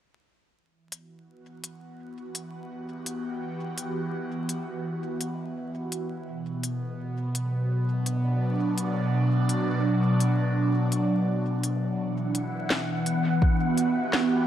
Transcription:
0.57 E3
0.86 B3
0.91 F#4, closed hi-hat
1.64 closed hi-hat
2.35 closed hi-hat
2.44 G4
3.06 closed hi-hat
3.78 closed hi-hat
4.49 closed hi-hat
5.21 closed hi-hat
5.92 closed hi-hat
6.28 B2
6.63 closed hi-hat
7.33 F#3, closed hi-hat
7.95 D4
8.06 closed hi-hat
8.78 closed hi-hat
9.49 closed hi-hat
10.20 closed hi-hat
10.92 closed hi-hat
11.63 closed hi-hat
11.99 E3 F#5
12.35 closed hi-hat
12.70 B3, snare
13.06 closed hi-hat
13.36 F#4
13.42 kick
13.69 G4
13.78 closed hi-hat
14.13 snare

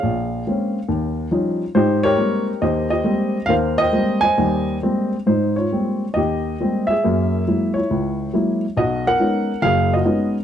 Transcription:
Already playing: G#4 C#5 F5
0.03 A#1
0.47 G#3 A#3 C4 C#4
0.88 D#2
1.31 F3 G3 C#4 D#4
1.75 G#2 D#4 G4 C5
2.03 G4 A#4 C#5
2.18 G3 G#3 A#3 C4
2.62 D#2 G4 C5 D#5
2.90 G4 C5 D#5
3.04 G3 G#3 A#3 C4
3.46 D#2 A#4 F5
3.50 C5
3.78 C5 D#5 G5
3.92 G3 G#3 A#3 C4
4.21 C5 D#5 G#5
4.38 D#2 G3
4.83 G3 G#3 A#3 C4
5.27 G#2 D#4 C5
5.56 F4 C#5
5.72 G3 G#3 A#3 C4
6.14 D#2 G4 D#5
6.60 G3 G#3 A#3 C4
6.87 G#4 E5
7.04 F#2 A#3
7.47 F#3 G#3 A#3 E4
7.74 E4 C#5
7.90 C#2
8.33 F#3 G#3 A#3 E4
8.77 B1 F#4 D#5
9.07 A#4 F#5
9.20 G#3 B3 C#4 D#4
9.62 F#1 F#2 G#4 F5
9.93 F#4 D#5
10.05 G#3 B3 C#4 D#4

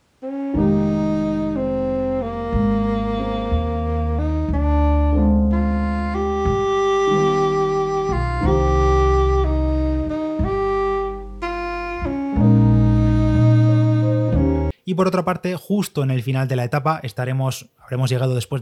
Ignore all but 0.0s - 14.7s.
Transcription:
0.23 C#4
0.54 F1 D#3 G#3 A#3
0.58 D#4 G4
1.57 C4
2.22 A#3
2.52 G#1
3.17 A#3 C4 G#4
3.50 D#2
4.19 D#4
4.48 D2
4.53 D4
5.12 D3 G#3 C4
5.18 F4
5.52 F4
6.15 G4
6.45 G1
7.07 D#3
7.11 G3 B3
7.18 F4
8.09 B1 F4
8.41 C2 D#3 A#3 C5
8.46 G4
9.45 D#4
10.06 D#4, muted upright bass stroke
10.39 G1
10.44 G4
11.42 F4
12.01 muted upright bass stroke
12.06 C#4
12.32 A#1 G#3
12.36 A#3 C#4
12.41 D#4 A#4
13.34 A#2 D#5
13.69 C#5
14.02 C5
14.28 D#3
14.32 D#2 A#3 C#4
14.40 G4

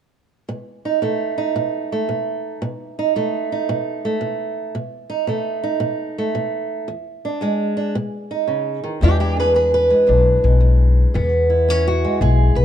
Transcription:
0.49 B2
0.85 D#4
1.02 B2 A3
1.38 D#4
1.56 B2
1.92 A3
2.09 B2
2.62 B2
2.99 D#4
3.16 B2 A3
3.52 D#4
3.69 B2
4.05 A3
4.21 B2
4.75 B2
5.10 D#4
5.27 B2 A3
5.63 D#4
5.80 B2
6.18 A3
6.35 B2
6.88 E2
7.25 D4
7.41 E2 G#3
7.77 D4
7.95 B2
8.31 D#4
8.47 C#3
8.84 D#3
9.01 E2 E3 G#3 D4 E4 G4
9.20 E4 G4
9.37 D4 G#4 B4
9.54 E2 G#4 B4
9.74 B4
9.90 G#3
10.07 B1 E2 D4
10.44 B1 G#3
10.61 E2
11.14 E2 B3
11.50 E4
11.69 E2 C#4
11.88 F#4
12.05 G#3
12.21 B1 E2 G#4
12.55 B1 B4

